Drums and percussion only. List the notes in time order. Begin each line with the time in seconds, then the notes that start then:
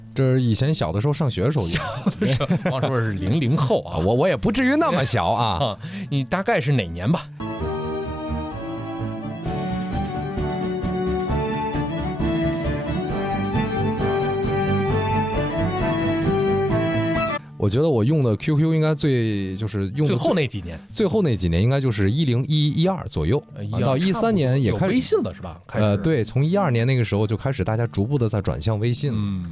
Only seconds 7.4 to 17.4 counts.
9.46 concert bass drum, snare, crash
9.80 snare
9.92 concert bass drum, snare
10.04 snare
10.15 snare
10.37 concert bass drum, snare
10.49 snare
10.61 snare
10.83 concert bass drum, snare
11.07 snare
11.18 snare
11.29 concert bass drum, snare
11.52 snare
11.74 concert bass drum, snare
11.97 snare
12.20 concert bass drum, snare
12.65 concert bass drum, snare
12.76 snare
12.87 snare
13.10 concert bass drum, snare, crash
13.43 snare
13.54 concert bass drum, snare
13.65 snare
13.77 snare
13.99 concert bass drum, snare
14.10 snare
14.22 snare
14.44 concert bass drum, snare
14.67 snare
14.79 snare
14.90 concert bass drum, snare
15.14 snare
15.36 concert bass drum, snare
15.58 snare
15.81 concert bass drum, snare
16.26 concert bass drum, snare
16.37 snare
16.48 snare
16.71 concert bass drum, snare, crash
17.05 snare
17.15 concert bass drum, snare
17.27 snare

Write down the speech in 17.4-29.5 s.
我觉得我用的 QQ 应该最就是用最后那几年，最后那几年应该就是一零一一二左右，到一三年也开始微信了是吧？呃，对，从一二年那个时候就开始，大家逐步的在转向微信了。